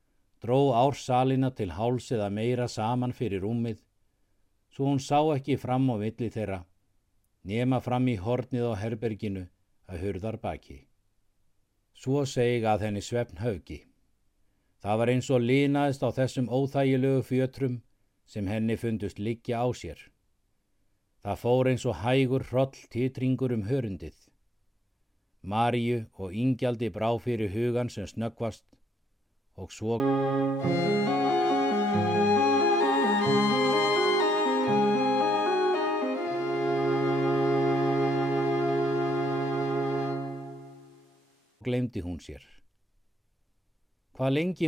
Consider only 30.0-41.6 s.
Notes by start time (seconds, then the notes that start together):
Already playing: C#3 C#4 G#4
30.63 C#3 F3 G#4 F5
30.86 G#3
31.07 C#4 F#5
31.29 F4
31.50 C#4
31.71 G#3
31.93 G#2 F3 G#5
32.15 G#3
32.37 C#4
32.60 F4
32.80 C#4 A#5
33.05 G#3
33.26 C#3 G#3 C6
33.51 C4
33.73 D#4
33.96 F#4
34.19 D#4 A#5
34.45 C4
34.67 C#3 G#3 G#5
34.95 C4
35.21 D#4
35.46 F#4
35.73 D#4 D#5
36.02 C4
36.26 C#3 F4 G#4 F5